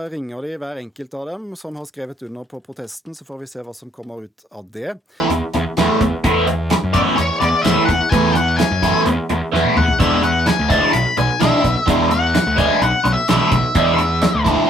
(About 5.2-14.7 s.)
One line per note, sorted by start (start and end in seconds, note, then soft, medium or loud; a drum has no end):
5.30 5.40 E2 medium
5.30 muted overdriven electric guitar stroke soft
5.30 closed hi-hat medium
5.54 5.64 E2 medium
5.54 muted overdriven electric guitar stroke soft
5.54 closed hi-hat medium
5.77 5.88 E2 medium
5.77 6.01 E3 medium
5.77 6.00 A3 medium
5.77 6.00 B3 medium
5.77 5.99 E4 medium
5.77 snare loud
5.77 closed hi-hat medium
6.01 6.11 E2 medium
6.01 muted overdriven electric guitar stroke medium
6.01 kick medium
6.01 closed hi-hat medium
6.24 6.74 E2 loud
6.24 6.47 E3 medium
6.24 6.47 A3 medium
6.24 6.47 B3 medium
6.24 6.46 E4 loud
6.24 kick loud
6.24 closed hi-hat loud
6.47 muted overdriven electric guitar stroke soft
6.47 closed hi-hat medium
6.70 muted overdriven electric guitar stroke soft
6.70 snare loud
6.70 closed hi-hat medium
6.84 7.04 F#2 medium
6.93 7.16 E3 medium
6.93 7.16 A3 medium
6.93 7.16 B3 medium
6.93 7.16 E4 medium
6.93 7.00 D5 medium
6.93 kick medium
6.93 closed hi-hat medium
7.17 7.29 E2 medium
7.17 7.40 C#5 medium
7.17 muted overdriven electric guitar stroke soft
7.17 closed hi-hat medium
7.40 7.52 E2 medium
7.40 7.65 D5 medium
7.40 muted overdriven electric guitar stroke soft
7.40 closed hi-hat medium
7.62 7.75 E2 medium
7.62 7.87 E3 medium
7.62 7.87 A3 medium
7.62 7.87 E4 medium
7.62 7.85 E5 medium
7.62 closed hi-hat medium
7.66 7.87 B3 medium
7.66 snare loud
7.85 7.99 E2 medium
7.85 8.12 F#5 medium
7.85 muted overdriven electric guitar stroke soft
7.85 kick medium
7.85 closed hi-hat medium
8.09 8.62 E2 loud
8.09 8.34 E3 medium
8.09 8.34 A3 loud
8.09 8.33 B3 medium
8.09 8.34 E4 medium
8.09 8.35 G#5 loud
8.09 kick loud
8.09 closed hi-hat medium
8.32 8.58 F#5 medium
8.32 muted overdriven electric guitar stroke soft
8.32 closed hi-hat medium
8.56 9.02 G#5 medium
8.56 muted overdriven electric guitar stroke soft
8.56 snare loud
8.56 closed hi-hat medium
8.71 8.91 F#2 medium
8.83 9.05 E3 medium
8.83 9.06 A3 medium
8.83 9.06 B3 medium
8.83 9.06 E4 medium
8.83 kick medium
8.83 snare soft
8.83 closed hi-hat medium
9.06 9.17 E2 medium
9.06 muted overdriven electric guitar stroke soft
9.06 closed hi-hat medium
9.29 9.40 E2 medium
9.29 muted overdriven electric guitar stroke soft
9.29 closed hi-hat medium
9.53 9.63 E2 medium
9.53 9.77 E3 medium
9.53 9.77 A3 medium
9.53 9.76 B3 medium
9.53 9.76 E4 medium
9.53 snare medium
9.64 high tom medium
9.77 9.87 E2 medium
9.77 9.99 F#5 medium
9.77 muted overdriven electric guitar stroke medium
9.77 mid tom medium
9.88 floor tom medium
10.00 10.50 E2 loud
10.00 10.22 E3 medium
10.00 10.22 G#3 medium
10.00 10.22 D4 loud
10.00 10.22 E4 medium
10.00 10.22 E5 medium
10.00 kick loud
10.00 closed hi-hat medium
10.23 10.48 F#5 medium
10.23 muted overdriven electric guitar stroke soft
10.23 closed hi-hat medium
10.46 10.70 G#5 medium
10.46 muted overdriven electric guitar stroke soft
10.46 snare loud
10.46 closed hi-hat medium
10.59 10.79 D2 medium
10.69 10.92 E3 medium
10.69 10.92 G#3 medium
10.69 10.92 D4 medium
10.69 10.93 E4 medium
10.69 10.93 A5 medium
10.69 kick medium
10.69 snare soft
10.69 closed hi-hat medium
10.93 11.04 B1 medium
10.93 11.18 B5 loud
10.93 muted overdriven electric guitar stroke medium
10.93 closed hi-hat medium
11.17 11.28 B1 medium
11.17 11.42 G#5 medium
11.17 muted overdriven electric guitar stroke soft
11.17 closed hi-hat medium
11.40 11.51 B1 medium
11.40 11.63 E3 medium
11.40 11.63 G#3 medium
11.40 11.63 D4 medium
11.40 11.62 E4 medium
11.40 11.85 E5 medium
11.40 snare loud
11.40 closed hi-hat medium
11.63 11.74 B1 medium
11.63 muted overdriven electric guitar stroke medium
11.63 kick medium
11.63 closed hi-hat medium
11.87 12.37 E2 medium
11.87 12.09 E3 medium
11.87 12.09 G#3 medium
11.87 12.09 D4 loud
11.87 12.09 E4 loud
11.87 kick loud
11.87 closed hi-hat loud
12.10 12.60 F#5 medium
12.10 muted overdriven electric guitar stroke soft
12.10 closed hi-hat medium
12.34 muted overdriven electric guitar stroke soft
12.34 snare loud
12.34 closed hi-hat medium
12.47 12.66 D2 medium
12.56 12.80 E3 medium
12.56 12.81 G#3 medium
12.56 12.81 D4 medium
12.56 12.81 E4 medium
12.56 12.82 G#5 loud
12.56 kick medium
12.56 closed hi-hat medium
12.81 12.92 B1 medium
12.81 13.13 F#5 medium
12.81 muted overdriven electric guitar stroke soft
12.81 closed hi-hat medium
13.04 13.15 B1 loud
13.04 muted overdriven electric guitar stroke soft
13.04 closed hi-hat medium
13.13 13.28 E5 medium
13.28 13.39 B1 medium
13.28 13.52 E3 medium
13.28 13.51 G#3 medium
13.28 13.51 D4 medium
13.28 13.50 E4 medium
13.28 14.42 E5 medium
13.28 snare loud
13.28 closed hi-hat medium
13.51 13.62 B1 medium
13.51 muted overdriven electric guitar stroke soft
13.51 kick medium
13.51 closed hi-hat medium
13.75 14.25 E2 medium
13.75 13.98 E3 medium
13.75 13.98 G#3 medium
13.75 13.98 D4 loud
13.75 13.98 E4 loud
13.75 kick loud
13.75 closed hi-hat medium
13.98 muted overdriven electric guitar stroke medium
13.98 closed hi-hat medium
14.22 muted overdriven electric guitar stroke soft
14.22 snare loud
14.22 closed hi-hat medium
14.34 14.54 D2 medium
14.44 14.68 E3 medium
14.44 14.69 G#3 medium
14.44 14.69 D4 medium
14.44 14.69 E4 medium
14.44 kick medium
14.44 closed hi-hat medium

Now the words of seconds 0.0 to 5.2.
ringer de hver enkelt av dem som har skrevet under på protesten, så får vi se hva som kommer ut av det.